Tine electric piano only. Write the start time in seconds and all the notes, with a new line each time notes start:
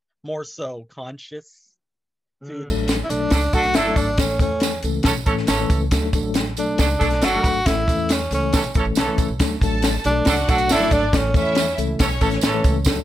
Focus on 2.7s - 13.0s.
Already playing: F#3 A3 D4 A4
3.10 F#3 A3 D4 A4
3.53 F#3 A3 D4 A4
3.87 F#3 A3 D4 A4
4.20 E3 A3 C#4 A4
4.40 E3 A3 C#4 A4
4.84 E3 A3 C#4 A4
5.28 E3 A3 C#4 A4
5.60 E3 A3 C#4 A4
5.93 F#3 A3 D4 A4
6.15 E3 A3 D4 A4
6.21 F#3
6.58 F#3 A3 D4 A4
7.01 F#3 A3 D4 A4
7.35 F#3 A3 D4 A4
7.68 E3 A3 C#4 A4
7.89 E3 A3 C#4 A4
8.32 E3 A3 C#4 A4
8.75 E3 A3 C#4 A4
9.08 E3 A3 C#4 A4
9.40 F#3 A3 D4 A4
9.63 F#3 A3 D4 A4
10.05 F#3 A3 D4 G4
10.10 A4
10.48 F#3 A3 D4 A4
10.80 F#3 A3 D4 A4
11.13 E3 A3 C#4 A4
11.34 E3 A3 C#4 A4
11.78 E3 A3 C#4 A4
12.21 E3 A3 C#4 A4
12.54 E3 A3 C#4 A4
12.85 F#3 A3 D4 A4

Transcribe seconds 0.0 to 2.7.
more so conscious to a Mm.